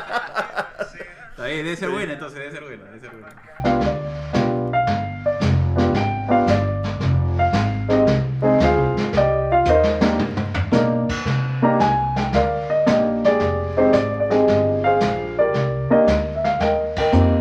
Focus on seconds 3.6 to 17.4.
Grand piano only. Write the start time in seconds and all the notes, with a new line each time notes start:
3.64 B3 D4 F4 G4 F5
3.86 D5
4.33 B3 D4 F4 G4
4.73 F5
5.26 D5
5.76 B3 D4 F4 G4
5.97 G5
6.28 B3 D4 F4 G4 F5
6.49 D5
7.39 F5
7.88 G#3 C4 D#4 G4
7.93 D#5
8.42 G#3 C4 D#4 G#4
8.63 F4 G#4 C5 F5
9.17 G4 D5 D#5 G5
9.52 F4 F5
9.69 D#4 A#4 C5 D#5
10.01 A#3 D4 D#4 G4
10.72 A#3 D4 D#4 A#4
11.62 A#3 D4 D#4 G4 A#5
11.80 G#5
12.17 G5
12.34 A#4 D5 F5
12.70 D#5
12.86 A#3 D4 D#4 G4 D#5
13.25 G4 G#4 D5
13.77 G#3 C4 D#4 G4 C5
13.93 D5
14.20 D5
14.30 G#3 C4 D#4 G4 G#4 D#5 G5
14.84 G#4 C5 F5
15.39 G4 A#4 D5
15.90 A#3 D4 D#4 G4 A#4 D#5
16.35 E5
16.44 F5
16.61 A#4 D#5 G5
16.98 A#4 D#5 G5
17.12 A#3 C4 D#4 G4